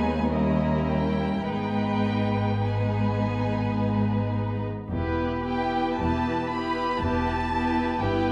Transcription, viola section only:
Already playing: G#3 B3
0.34 G3 C#4
1.48 G#3 B3
2.65 G#3 B3
4.91 B3 E4
5.46 B3 E4
6.01 B3 E4
6.53 B3 E4
7.03 B3 E4
7.52 B3 E4
8.01 B3 E4

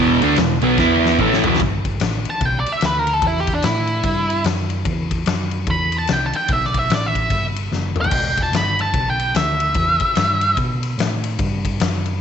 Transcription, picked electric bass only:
Already playing: E1
0.22 D2
0.36 E1
0.62 B1
0.78 E2
1.19 A1
1.45 E1
1.59 G1
2.01 A1
2.41 B1
2.68 muted picked electric bass stroke
2.83 D2
3.22 E2
3.64 A2
4.04 G2
4.45 F#2
4.85 E2
5.27 F#2
5.68 E2
6.10 C2
6.35 muted picked electric bass stroke
6.49 B1
6.90 A1
7.30 G1
7.72 F#1
8.12 E1
8.52 G1
8.94 B1
9.35 D2
9.76 E2
10.17 G2
10.57 B2
10.98 A2
11.39 G2
11.81 F#2

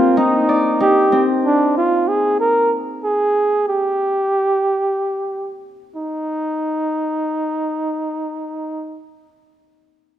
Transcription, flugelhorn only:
Already playing: F4
0.19 D#4
0.81 G4
1.46 D4
1.77 F4
2.08 G#4
2.40 A#4
3.04 G#4
3.69 G4
5.96 D#4

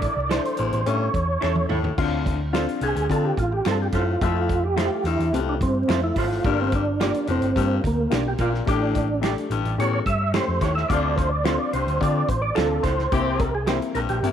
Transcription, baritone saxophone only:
0.57 E2
0.86 G2
1.70 A2
1.99 D2
2.81 G2
3.09 F2
3.93 A2
4.21 F2
5.04 G2
5.33 F2
6.17 A2
6.44 G2
7.28 A2
7.56 G2
8.39 A#2
8.67 A2
9.51 G2
9.79 E2
10.61 A2
10.89 D2
11.73 G2
12.00 F2
12.84 A2
13.12 C3
13.95 G2
14.23 E2

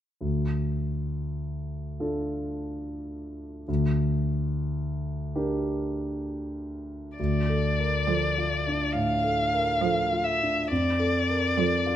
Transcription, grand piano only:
0.21 D2
2.00 D4 F4 A4
3.68 D2
5.35 D4 G4 A#4
7.19 D2
7.49 A4
7.79 A#4
8.08 A4
8.38 F4
8.67 D4
8.95 A2
9.24 A4
9.54 A#4
9.84 A4
10.13 F4
10.42 D4
10.71 F2
11.00 A4
11.30 A#4
11.59 A4
11.86 F4

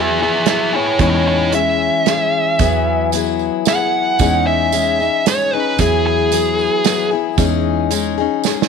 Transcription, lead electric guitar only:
Already playing: G#4 E5
0.23 G#4 E5
0.49 G#4 E5
0.74 E4 C#5
1.00 E4 C#5
1.27 E4 C#5
1.55 E5
3.68 F#5
4.47 E5
5.28 C#5
5.54 B4
5.80 G#4
6.07 G#4

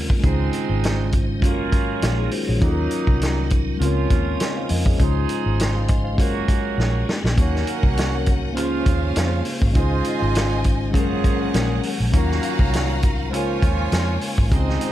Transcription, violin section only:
7.37 C#4 A#4 F#5
8.55 C#4 C5 F5
9.75 F4 D#5 G#5
10.93 C#4 A#4 F#5
12.13 F#4 F5 A#5
13.32 F4 C#5 G#5
14.52 C4 G#4 D#5

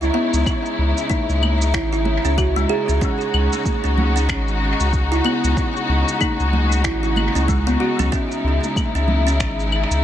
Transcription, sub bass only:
Already playing: C#2
0.33 C#2
0.78 C#2
1.29 C#2
1.74 G#1
2.24 C#2
2.89 C#2
3.34 C#2
3.84 C#2
4.29 G#1
4.80 C#2
5.44 C#2
5.89 C#2
6.39 C#2
6.85 G#1
7.35 C#2
7.99 C#2
8.44 C#2
8.95 C#2
9.40 G#1
9.90 C#2

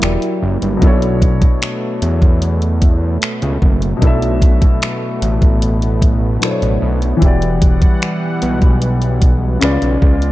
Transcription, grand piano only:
0.00 F#3 E4 G4 A#4
0.05 D5
0.77 B2 F#3
0.81 D4 E4 A4
0.87 C#5
3.97 B2 F#3
4.01 D4 E4 A4
4.07 E5
6.39 B2 F#3 D4 E4
6.43 A4 C5
6.51 C#5
7.17 E3 E4
7.22 F#4 G4
7.27 D5
9.59 C#3 C#4 F4 B4
9.64 D5

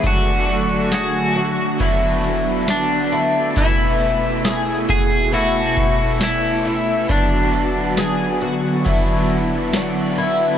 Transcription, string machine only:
0.03 D3 F#3 A3 F#4
1.80 B3
3.56 B2 A3 E4
5.32 C#5
7.10 D3 F#3 B3 F#4
8.86 E4

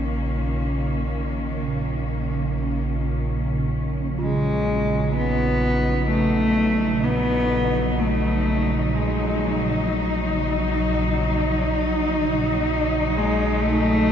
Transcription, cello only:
4.20 G#3
5.16 B3
6.10 A3
7.04 B3
7.99 A3
8.94 G#3
13.15 G#3
13.61 A3

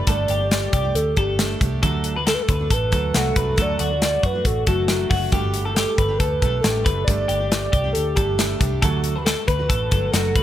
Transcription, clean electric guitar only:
0.08 A4
0.30 G4
0.73 G4
1.17 A4
1.61 G4
1.83 A4
2.16 B4
2.27 A4
2.49 B4
2.71 A4
2.93 A4
3.15 F#4
3.37 B4
3.58 A4
3.80 F#4
4.23 F#4
4.67 A4
5.10 F#4
5.33 G4
5.66 A4
5.77 G4
5.98 B4
6.20 A4
6.42 A4
6.64 G4
6.85 B4
7.08 A4
7.28 G4
7.72 G4
8.16 A4
8.59 G4
8.82 A4
9.16 B4
9.26 A4
9.48 B4
9.69 A4
9.92 A4
10.13 F#4
10.36 B4

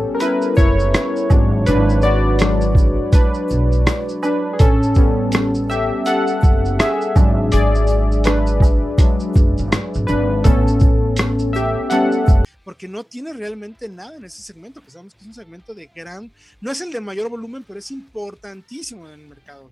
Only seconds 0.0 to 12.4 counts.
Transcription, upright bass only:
0.58 F#1
1.31 G#1
1.68 G#1
3.51 B1
4.61 A1
6.43 F#1
7.16 G#1
7.53 G#1
9.36 F#1
9.59 G#1
9.96 G#1
10.09 G#1
10.46 A1
12.29 F#1

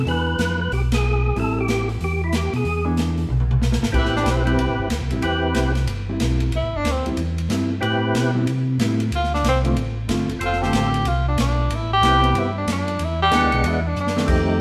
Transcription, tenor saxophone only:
3.98 E4
4.17 D4
4.30 C4
6.56 E4
6.76 D4
6.91 C4
9.16 F4
9.34 D4
9.49 C4
10.46 F4
10.62 G4
11.08 F4
11.29 D4
11.41 D4
11.75 E4
11.93 G4
12.39 E4
12.58 D4
12.72 D4
13.05 E4
13.22 G4
13.68 E4
13.87 D4
14.01 D4

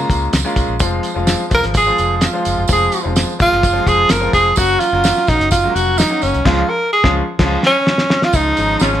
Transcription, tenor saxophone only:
Already playing: A#3
1.54 A#4
1.77 G#4
2.16 G#4
2.25 F4
2.73 G#4
3.41 F4
3.88 G#4
4.11 A#4
4.34 G#4
4.57 F#4
4.80 F4
5.29 D#4
5.51 F4
5.75 F#4
5.98 D#4
6.23 C#4
6.46 F4
6.69 A#4
6.92 G#4
7.66 C#4
8.24 F4
8.35 D#4
8.82 C#4

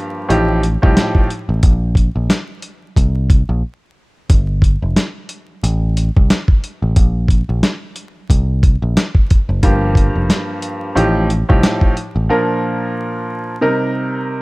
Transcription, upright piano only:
Already playing: G2 F3 A#3 G4
0.29 A2 F3 D#4 G4
0.82 A2 F3 D#4 G4
9.63 G2 F3 A#3 G4
10.95 A2 F3 D#4 G4
11.49 A2 F3 D#4 G4
12.29 A#2 F3 D4 A#4
13.61 C3 G3 D#4 A#4

